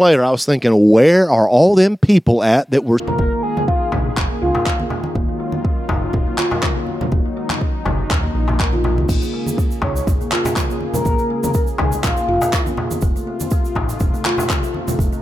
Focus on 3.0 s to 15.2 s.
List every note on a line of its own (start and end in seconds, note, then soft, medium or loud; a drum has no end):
3.00 9.05 D#3 medium
3.00 3.17 F#3 medium
3.00 5.12 A#3 medium
3.07 3.42 A#4 medium
3.07 mid tom medium
3.07 low conga medium
3.18 3.28 F#1 medium
3.18 3.31 A#3 medium
3.18 5.14 G#4 medium
3.18 kick loud
3.18 high conga medium
3.32 3.42 A#3 medium
3.43 3.50 G#3 medium
3.43 3.63 G#4 medium
3.57 mid tom medium
3.57 high conga medium
3.68 3.75 C#4 loud
3.68 3.88 F4 medium
3.68 kick loud
3.92 4.10 A#1 loud
3.92 4.05 D#4 loud
3.92 kick medium
3.92 mid tom medium
3.92 darbuka ka medium
3.92 darbuka tek medium
3.92 high conga medium
3.92 low conga loud
4.17 4.26 F#1 medium
4.17 4.24 C#4 medium
4.17 kick loud
4.17 clap medium
4.17 darbuka tek medium
4.17 low conga loud
4.30 4.41 A#3 medium
4.42 4.51 C#2 medium
4.42 4.49 F4 medium
4.42 4.80 F4 medium
4.55 4.65 A#4 medium
4.55 darbuka ka medium
4.55 darbuka tek medium
4.55 low conga medium
4.66 kick loud
4.66 clap medium
4.66 high conga medium
4.79 4.90 A#3 medium
4.79 high conga medium
4.90 darbuka tek medium
4.90 low conga medium
5.04 high conga medium
5.15 5.24 D#1 medium
5.15 9.05 F#3 medium
5.15 5.27 A#3 medium
5.15 7.10 F4 medium
5.15 kick loud
5.15 high conga medium
5.29 5.39 A#3 medium
5.40 5.47 G#3 medium
5.52 high conga medium
5.64 5.72 C#4 medium
5.64 kick loud
5.89 6.07 F#1 medium
5.89 6.01 D#4 loud
5.89 kick medium
5.89 darbuka ka medium
5.89 darbuka tek medium
5.89 low conga medium
6.13 6.23 D#1 medium
6.13 6.21 C#4 medium
6.13 kick loud
6.13 low conga loud
6.27 6.37 A#3 medium
6.38 6.46 F4 medium
6.38 clap medium
6.38 high conga soft
6.51 6.62 A#4 medium
6.51 darbuka ka medium
6.51 darbuka tek medium
6.51 low conga medium
6.63 6.76 C#4 medium
6.63 kick loud
6.63 clap medium
6.63 mid tom medium
6.63 darbuka ka medium
6.76 6.86 A#3 medium
6.87 high conga medium
7.01 mid tom medium
7.01 low conga medium
7.12 7.21 D#1 medium
7.12 7.24 A#3 medium
7.12 9.07 D#4 medium
7.12 kick loud
7.12 high conga medium
7.26 7.36 A#3 medium
7.37 7.44 G#3 medium
7.50 clap medium
7.50 mid tom medium
7.50 high conga medium
7.61 7.69 C#4 loud
7.61 kick loud
7.85 8.03 F#1 loud
7.85 7.98 D#4 medium
7.85 kick medium
7.85 mid tom loud
7.85 darbuka ka medium
7.85 darbuka tek medium
7.85 high conga medium
7.85 low conga medium
8.10 8.28 D#2 medium
8.10 8.18 C#4 medium
8.10 kick loud
8.10 clap medium
8.10 darbuka tek medium
8.10 low conga loud
8.24 8.34 A#3 medium
8.35 8.99 A#1 medium
8.35 8.42 A#3 medium
8.48 8.59 A#3 medium
8.48 darbuka ka medium
8.48 darbuka tek medium
8.48 low conga medium
8.60 8.72 A#4 medium
8.60 kick loud
8.60 clap medium
8.60 high conga medium
8.73 8.83 F4 loud
8.73 high conga medium
8.84 darbuka tek medium
8.84 low conga medium
8.98 9.05 C#2 medium
8.98 high conga medium
9.08 9.18 A#1 medium
9.08 12.99 C#3 medium
9.08 9.21 A#3 medium
9.08 12.98 A#3 medium
9.08 12.99 G#4 medium
9.08 kick loud
9.08 crash medium
9.08 high conga medium
9.08 shaker medium
9.22 9.32 A#3 medium
9.22 shaker soft
9.33 9.41 G#3 medium
9.47 high conga medium
9.47 shaker medium
9.58 9.65 C#4 loud
9.58 kick loud
9.58 shaker medium
9.71 shaker soft
9.82 10.00 C#2 loud
9.82 9.95 D#4 loud
9.82 9.92 C#5 medium
9.82 kick medium
9.82 darbuka ka medium
9.82 darbuka tek medium
9.82 low conga loud
9.96 10.03 C#5 medium
9.96 shaker medium
10.07 10.16 A#1 medium
10.07 10.15 C#4 medium
10.07 kick loud
10.07 low conga loud
10.07 shaker medium
10.21 10.31 A#3 medium
10.21 shaker soft
10.32 10.39 F4 medium
10.32 clap medium
10.32 high conga soft
10.45 10.55 A#4 medium
10.45 darbuka ka medium
10.45 darbuka tek medium
10.45 low conga medium
10.45 shaker medium
10.56 10.69 C#4 medium
10.56 kick loud
10.56 clap medium
10.56 mid tom medium
10.56 darbuka ka medium
10.56 shaker medium
10.70 10.80 A#3 medium
10.70 shaker soft
10.81 high conga medium
10.94 11.41 A#4 loud
10.94 mid tom medium
10.94 low conga medium
10.94 shaker medium
11.05 11.15 A#1 medium
11.05 11.18 A#3 medium
11.05 kick loud
11.05 high conga medium
11.05 shaker medium
11.18 11.29 A#3 medium
11.18 shaker soft
11.30 11.37 G#3 medium
11.43 11.51 A#4 medium
11.43 mid tom medium
11.43 high conga medium
11.43 shaker medium
11.54 11.62 C#4 loud
11.54 11.63 A#4 medium
11.54 kick loud
11.54 shaker medium
11.67 shaker soft
11.78 11.97 C#2 loud
11.78 11.91 D#4 loud
11.78 11.99 G#4 loud
11.78 kick medium
11.78 mid tom medium
11.78 darbuka ka medium
11.78 darbuka tek medium
11.78 high conga medium
11.78 low conga loud
11.92 shaker medium
12.03 12.13 A#1 medium
12.03 12.11 C#4 medium
12.03 12.73 F4 loud
12.03 kick loud
12.03 clap medium
12.03 darbuka tek medium
12.03 low conga loud
12.03 shaker medium
12.17 12.28 A#3 medium
12.17 shaker soft
12.28 12.37 F1 medium
12.28 12.36 F4 medium
12.42 12.52 A#4 medium
12.42 darbuka ka medium
12.42 darbuka tek medium
12.42 low conga medium
12.42 shaker medium
12.53 kick loud
12.53 clap medium
12.53 high conga medium
12.53 shaker medium
12.66 12.77 A#3 medium
12.66 high conga medium
12.66 shaker soft
12.77 darbuka tek medium
12.77 low conga medium
12.91 high conga loud
12.91 shaker medium
13.01 13.11 F1 medium
13.01 15.21 C3 medium
13.01 13.14 A3 medium
13.01 15.21 A3 medium
13.01 14.97 F4 medium
13.01 kick loud
13.01 high conga medium
13.01 shaker medium
13.16 13.26 A3 medium
13.16 shaker soft
13.27 13.34 A3 medium
13.40 high conga medium
13.40 shaker medium
13.51 13.59 C4 medium
13.51 kick loud
13.51 shaker medium
13.65 shaker soft
13.75 13.93 A1 loud
13.75 13.88 D#4 loud
13.75 kick medium
13.75 darbuka ka medium
13.75 darbuka tek medium
13.75 low conga medium
13.89 shaker medium
14.00 14.10 F1 medium
14.00 14.08 C4 medium
14.00 kick loud
14.00 low conga loud
14.00 shaker medium
14.14 14.24 A3 medium
14.14 shaker soft
14.25 14.32 F4 medium
14.25 clap loud
14.25 high conga medium
14.38 14.49 A4 medium
14.38 darbuka ka medium
14.38 darbuka tek medium
14.38 low conga medium
14.38 shaker medium
14.50 14.63 C4 medium
14.50 kick loud
14.50 clap medium
14.50 mid tom medium
14.50 darbuka ka medium
14.50 shaker medium
14.63 14.73 A3 medium
14.63 shaker soft
14.74 high conga medium
14.88 mid tom medium
14.88 low conga loud
14.88 shaker medium
14.98 15.08 F1 medium
14.98 15.11 A3 medium
14.98 15.21 D#4 medium
14.98 kick loud
14.98 high conga medium
14.98 shaker medium
15.13 15.21 A3 medium
15.13 shaker soft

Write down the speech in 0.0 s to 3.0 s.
later, I was thinking, where are all them people at that were